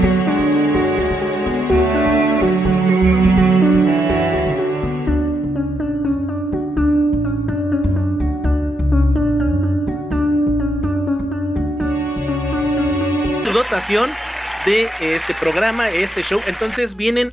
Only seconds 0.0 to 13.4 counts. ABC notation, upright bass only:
X:1
M:7/8
L:1/16
Q:1/4=125
K:Dlyd
V:1 name="Upright bass" clef=bass
D,2 z D,3 F,,2 D,, D,2 z D,2 | D,,3 D,,2 z D,2 D,2 z D,,2 D, | D,2 z D,3 F,,2 D,, D,2 z D,2 | D,,2 z C,,3 A,,,3 F,,2 z D,2 |
D,,2 z A,,,3 F,,2 z F,,3 D,, z | D,,2 z C,,3 A,,,3 F,,2 z D,2 | D,,2 z A,,,3 F,,2 z F,,3 D,, z | D,,2 z C,,3 A,,,3 F,,2 z D,2 |]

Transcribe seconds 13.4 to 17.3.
su dotación de este programa, este show. Entonces vienen